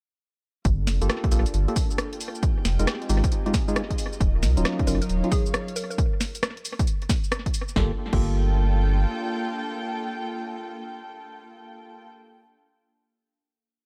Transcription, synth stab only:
0, 0, Header, 1, 2, 480
1, 0, Start_track
1, 0, Tempo, 444444
1, 702, Time_signature, 4, 2, 24, 8
1, 14966, End_track
2, 0, Start_track
2, 0, Title_t, "Synth stab"
2, 0, Program_c, 0, 62
2, 1097, Note_on_c, 0, 58, 76
2, 1098, Note_on_c, 0, 65, 70
2, 1098, Note_on_c, 0, 67, 71
2, 1098, Note_on_c, 0, 69, 86
2, 1402, Note_off_c, 0, 58, 0
2, 1402, Note_off_c, 0, 65, 0
2, 1402, Note_off_c, 0, 67, 0
2, 1402, Note_off_c, 0, 69, 0
2, 1422, Note_on_c, 0, 58, 88
2, 1422, Note_on_c, 0, 65, 83
2, 1422, Note_on_c, 0, 67, 81
2, 1422, Note_on_c, 0, 69, 95
2, 1557, Note_off_c, 0, 58, 0
2, 1557, Note_off_c, 0, 65, 0
2, 1557, Note_off_c, 0, 67, 0
2, 1557, Note_off_c, 0, 69, 0
2, 1817, Note_on_c, 0, 58, 74
2, 1817, Note_on_c, 0, 65, 66
2, 1817, Note_on_c, 0, 67, 65
2, 1817, Note_on_c, 0, 69, 77
2, 1891, Note_off_c, 0, 58, 0
2, 1891, Note_off_c, 0, 65, 0
2, 1891, Note_off_c, 0, 67, 0
2, 1891, Note_off_c, 0, 69, 0
2, 3017, Note_on_c, 0, 63, 74
2, 3017, Note_on_c, 0, 65, 71
2, 3018, Note_on_c, 0, 56, 81
2, 3018, Note_on_c, 0, 70, 91
2, 3091, Note_off_c, 0, 56, 0
2, 3091, Note_off_c, 0, 63, 0
2, 3091, Note_off_c, 0, 65, 0
2, 3091, Note_off_c, 0, 70, 0
2, 3341, Note_on_c, 0, 56, 86
2, 3341, Note_on_c, 0, 63, 81
2, 3342, Note_on_c, 0, 65, 78
2, 3342, Note_on_c, 0, 67, 98
2, 3477, Note_off_c, 0, 56, 0
2, 3477, Note_off_c, 0, 63, 0
2, 3477, Note_off_c, 0, 65, 0
2, 3477, Note_off_c, 0, 67, 0
2, 3736, Note_on_c, 0, 65, 74
2, 3736, Note_on_c, 0, 67, 92
2, 3737, Note_on_c, 0, 56, 81
2, 3737, Note_on_c, 0, 63, 72
2, 3810, Note_off_c, 0, 65, 0
2, 3810, Note_off_c, 0, 67, 0
2, 3811, Note_off_c, 0, 56, 0
2, 3811, Note_off_c, 0, 63, 0
2, 3976, Note_on_c, 0, 56, 83
2, 3976, Note_on_c, 0, 63, 77
2, 3977, Note_on_c, 0, 65, 74
2, 3977, Note_on_c, 0, 68, 91
2, 4122, Note_off_c, 0, 56, 0
2, 4122, Note_off_c, 0, 63, 0
2, 4122, Note_off_c, 0, 65, 0
2, 4122, Note_off_c, 0, 68, 0
2, 4938, Note_on_c, 0, 54, 76
2, 4938, Note_on_c, 0, 61, 69
2, 4938, Note_on_c, 0, 63, 70
2, 4938, Note_on_c, 0, 65, 82
2, 5242, Note_off_c, 0, 54, 0
2, 5242, Note_off_c, 0, 61, 0
2, 5242, Note_off_c, 0, 63, 0
2, 5242, Note_off_c, 0, 65, 0
2, 5262, Note_on_c, 0, 54, 87
2, 5262, Note_on_c, 0, 65, 97
2, 5263, Note_on_c, 0, 61, 82
2, 5263, Note_on_c, 0, 63, 81
2, 5397, Note_off_c, 0, 54, 0
2, 5397, Note_off_c, 0, 65, 0
2, 5398, Note_off_c, 0, 61, 0
2, 5398, Note_off_c, 0, 63, 0
2, 5658, Note_on_c, 0, 54, 73
2, 5658, Note_on_c, 0, 61, 64
2, 5658, Note_on_c, 0, 63, 68
2, 5658, Note_on_c, 0, 65, 81
2, 5731, Note_off_c, 0, 54, 0
2, 5731, Note_off_c, 0, 61, 0
2, 5731, Note_off_c, 0, 63, 0
2, 5731, Note_off_c, 0, 65, 0
2, 8382, Note_on_c, 0, 58, 84
2, 8382, Note_on_c, 0, 65, 78
2, 8382, Note_on_c, 0, 67, 79
2, 8382, Note_on_c, 0, 69, 97
2, 8543, Note_off_c, 0, 58, 0
2, 8543, Note_off_c, 0, 65, 0
2, 8543, Note_off_c, 0, 67, 0
2, 8543, Note_off_c, 0, 69, 0
2, 8777, Note_on_c, 0, 58, 85
2, 8777, Note_on_c, 0, 65, 77
2, 8777, Note_on_c, 0, 67, 81
2, 8778, Note_on_c, 0, 69, 94
2, 13457, Note_off_c, 0, 58, 0
2, 13457, Note_off_c, 0, 65, 0
2, 13457, Note_off_c, 0, 67, 0
2, 13457, Note_off_c, 0, 69, 0
2, 14966, End_track
0, 0, End_of_file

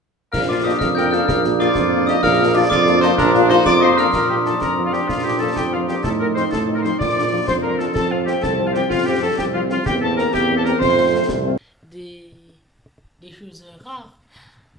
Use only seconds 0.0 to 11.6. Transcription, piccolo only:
0, 0, Header, 1, 2, 480
1, 0, Start_track
1, 0, Key_signature, -2, "major"
1, 0, Tempo, 317460
1, 502, Time_signature, 6, 3, 24, 8
1, 17504, End_track
2, 0, Start_track
2, 0, Title_t, "Piccolo"
2, 0, Program_c, 0, 72
2, 5553, Note_on_c, 0, 86, 118
2, 5789, Note_on_c, 0, 84, 93
2, 5812, Note_off_c, 0, 86, 0
2, 6014, Note_off_c, 0, 84, 0
2, 6023, Note_on_c, 0, 82, 78
2, 6114, Note_off_c, 0, 82, 0
2, 6265, Note_on_c, 0, 82, 64
2, 6356, Note_off_c, 0, 82, 0
2, 6494, Note_on_c, 0, 79, 56
2, 6585, Note_off_c, 0, 79, 0
2, 6740, Note_on_c, 0, 81, 57
2, 6964, Note_off_c, 0, 81, 0
2, 6997, Note_on_c, 0, 82, 74
2, 7325, Note_off_c, 0, 82, 0
2, 7352, Note_on_c, 0, 77, 56
2, 7456, Note_on_c, 0, 79, 60
2, 7478, Note_off_c, 0, 77, 0
2, 7700, Note_on_c, 0, 77, 65
2, 7723, Note_off_c, 0, 79, 0
2, 7941, Note_on_c, 0, 79, 61
2, 7963, Note_off_c, 0, 77, 0
2, 8189, Note_on_c, 0, 81, 66
2, 8212, Note_off_c, 0, 79, 0
2, 8433, Note_on_c, 0, 79, 73
2, 8456, Note_off_c, 0, 81, 0
2, 8674, Note_on_c, 0, 77, 64
2, 8697, Note_off_c, 0, 79, 0
2, 8902, Note_off_c, 0, 77, 0
2, 8911, Note_on_c, 0, 79, 60
2, 9002, Note_off_c, 0, 79, 0
2, 9163, Note_on_c, 0, 81, 69
2, 9254, Note_off_c, 0, 81, 0
2, 9395, Note_on_c, 0, 82, 60
2, 9485, Note_off_c, 0, 82, 0
2, 9623, Note_on_c, 0, 84, 71
2, 9846, Note_off_c, 0, 84, 0
2, 9874, Note_on_c, 0, 81, 70
2, 9964, Note_off_c, 0, 81, 0
2, 10246, Note_on_c, 0, 82, 61
2, 10295, Note_off_c, 0, 82, 0
2, 10361, Note_on_c, 0, 84, 68
2, 10576, Note_off_c, 0, 84, 0
2, 10585, Note_on_c, 0, 86, 73
2, 10980, Note_off_c, 0, 86, 0
2, 11304, Note_on_c, 0, 84, 90
2, 11395, Note_off_c, 0, 84, 0
2, 11546, Note_on_c, 0, 82, 55
2, 11768, Note_off_c, 0, 82, 0
2, 11798, Note_on_c, 0, 81, 69
2, 11889, Note_off_c, 0, 81, 0
2, 12036, Note_on_c, 0, 81, 77
2, 12269, Note_on_c, 0, 77, 68
2, 12292, Note_off_c, 0, 81, 0
2, 12507, Note_off_c, 0, 77, 0
2, 12525, Note_on_c, 0, 79, 70
2, 12749, Note_on_c, 0, 81, 85
2, 12772, Note_off_c, 0, 79, 0
2, 13111, Note_on_c, 0, 77, 61
2, 13133, Note_off_c, 0, 81, 0
2, 13228, Note_off_c, 0, 77, 0
2, 13244, Note_on_c, 0, 79, 75
2, 13462, Note_on_c, 0, 77, 78
2, 13484, Note_off_c, 0, 79, 0
2, 13686, Note_on_c, 0, 79, 71
2, 13708, Note_off_c, 0, 77, 0
2, 13931, Note_off_c, 0, 79, 0
2, 13940, Note_on_c, 0, 81, 72
2, 14031, Note_off_c, 0, 81, 0
2, 14185, Note_on_c, 0, 79, 83
2, 14276, Note_off_c, 0, 79, 0
2, 14432, Note_on_c, 0, 77, 70
2, 14523, Note_off_c, 0, 77, 0
2, 14668, Note_on_c, 0, 77, 75
2, 14759, Note_off_c, 0, 77, 0
2, 14924, Note_on_c, 0, 79, 87
2, 15139, Note_off_c, 0, 79, 0
2, 15162, Note_on_c, 0, 81, 82
2, 15378, Note_off_c, 0, 81, 0
2, 15399, Note_on_c, 0, 82, 83
2, 15631, Note_on_c, 0, 79, 98
2, 15653, Note_off_c, 0, 82, 0
2, 15988, Note_off_c, 0, 79, 0
2, 15996, Note_on_c, 0, 81, 77
2, 16103, Note_off_c, 0, 81, 0
2, 16115, Note_on_c, 0, 82, 85
2, 16206, Note_off_c, 0, 82, 0
2, 16370, Note_on_c, 0, 84, 89
2, 17028, Note_off_c, 0, 84, 0
2, 17504, End_track
0, 0, End_of_file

